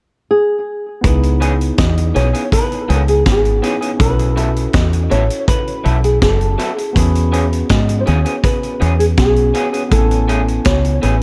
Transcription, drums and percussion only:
1.04 kick, closed hi-hat
1.23 closed hi-hat
1.42 closed hi-hat
1.61 closed hi-hat
1.78 kick, snare, closed hi-hat
1.98 closed hi-hat
2.16 closed hi-hat
2.34 closed hi-hat
2.52 kick, closed hi-hat
2.72 closed hi-hat
2.90 closed hi-hat
3.08 closed hi-hat
3.26 kick, snare, closed hi-hat
3.45 closed hi-hat
3.63 closed hi-hat
3.82 closed hi-hat
4.00 kick, closed hi-hat
4.19 closed hi-hat
4.37 closed hi-hat
4.56 closed hi-hat
4.73 kick, snare, closed hi-hat
4.93 closed hi-hat
5.11 closed hi-hat
5.30 closed hi-hat
5.48 kick, closed hi-hat
5.67 closed hi-hat
5.85 closed hi-hat
6.04 closed hi-hat
6.22 kick, snare, closed hi-hat
6.41 closed hi-hat
6.59 closed hi-hat
6.78 closed hi-hat
6.96 kick, closed hi-hat
7.15 closed hi-hat
7.33 closed hi-hat
7.53 closed hi-hat
7.69 kick, snare, closed hi-hat
7.89 closed hi-hat
8.07 closed hi-hat
8.26 closed hi-hat
8.44 kick, closed hi-hat
8.63 closed hi-hat
8.81 closed hi-hat
9.00 closed hi-hat
9.17 kick, snare, closed hi-hat
9.36 closed hi-hat
9.54 closed hi-hat
9.74 closed hi-hat
9.91 kick, closed hi-hat
10.11 closed hi-hat
10.29 closed hi-hat
10.48 closed hi-hat
10.65 kick, snare, closed hi-hat
10.85 closed hi-hat
11.03 closed hi-hat

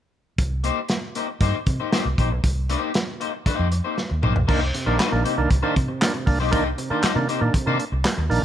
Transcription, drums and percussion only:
0.38 kick, closed hi-hat
0.64 closed hi-hat
0.88 snare, closed hi-hat
1.15 closed hi-hat
1.41 kick, closed hi-hat
1.66 kick, closed hi-hat
1.93 snare, closed hi-hat
2.18 kick, closed hi-hat
2.44 kick, closed hi-hat
2.69 closed hi-hat
2.94 snare, closed hi-hat
3.21 closed hi-hat
3.46 kick, closed hi-hat
3.72 closed hi-hat
3.98 snare
4.23 mid tom
4.36 floor tom
4.49 kick, crash
4.74 closed hi-hat
4.99 snare, clap, closed hi-hat
5.25 closed hi-hat
5.50 kick, closed hi-hat
5.76 kick, closed hi-hat
6.02 snare, clap, closed hi-hat
6.27 kick, open hi-hat
6.53 kick, closed hi-hat
6.78 closed hi-hat
7.03 snare, clap, closed hi-hat
7.29 closed hi-hat
7.54 kick, closed hi-hat
7.80 closed hi-hat
8.05 snare, clap, closed hi-hat
8.31 open hi-hat

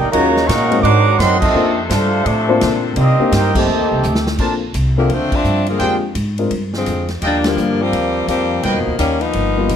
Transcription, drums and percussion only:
0.13 ride
0.37 snare
0.49 snare, hi-hat pedal, ride
0.72 ride
0.85 ride
1.20 snare, hi-hat pedal, ride
1.42 kick, crash
1.90 snare, hi-hat pedal, ride
2.26 ride
2.61 snare, hi-hat pedal, ride
2.96 ride
3.32 snare, hi-hat pedal, ride
3.55 kick, crash
4.03 hi-hat pedal
4.15 snare
4.27 snare
4.38 kick, crash
4.74 hi-hat pedal, ride
5.10 ride
5.32 kick, crash
5.44 hi-hat pedal
5.66 ride
5.79 ride
6.15 hi-hat pedal, ride
6.38 ride
6.51 ride
6.73 snare
6.86 hi-hat pedal, ride
7.08 snare, ride
7.22 ride
7.44 snare, ride
7.57 hi-hat pedal
7.93 ride
8.28 hi-hat pedal, ride
8.63 ride
8.99 hi-hat pedal, ride
9.21 ride
9.33 ride
9.69 hi-hat pedal, ride

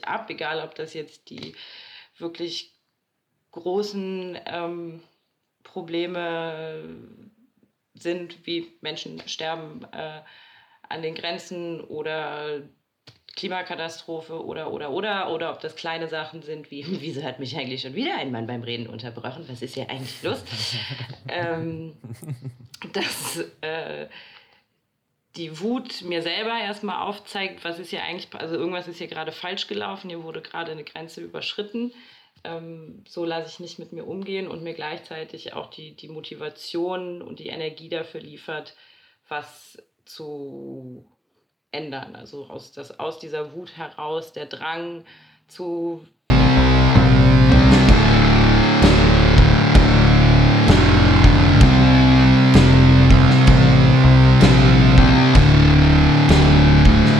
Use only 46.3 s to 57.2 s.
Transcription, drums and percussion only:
46.96 high tom
47.52 mid tom
47.72 snare
47.89 kick, crash
48.82 snare, crash
49.38 kick
49.75 kick, crash
50.68 snare, crash
51.24 kick
51.61 kick, crash
52.54 snare, crash
53.11 kick
53.30 snare
53.47 kick, crash
54.41 snare, crash
54.98 kick
55.35 kick, crash
56.29 snare, crash
56.85 kick
57.05 snare

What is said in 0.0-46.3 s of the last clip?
ab, egal ob das jetzt die wirklich großen ähm, Probleme sind, wie Menschen sterben äh, an den Grenzen oder Klimakatastrophe oder, oder, oder, oder ob das kleine Sachen sind, wie, wieso hat mich eigentlich schon wieder ein Mann beim Reden unterbrochen? Was ist hier eigentlich los? ähm, dass äh, die Wut mir selber erstmal aufzeigt, was ist hier eigentlich, also irgendwas ist hier gerade falsch gelaufen, hier wurde gerade eine Grenze überschritten. Ähm, so lasse ich nicht mit mir umgehen und mir gleichzeitig auch die, die Motivation und die Energie dafür liefert, was zu ändern. Also aus, das, aus dieser Wut heraus der Drang zu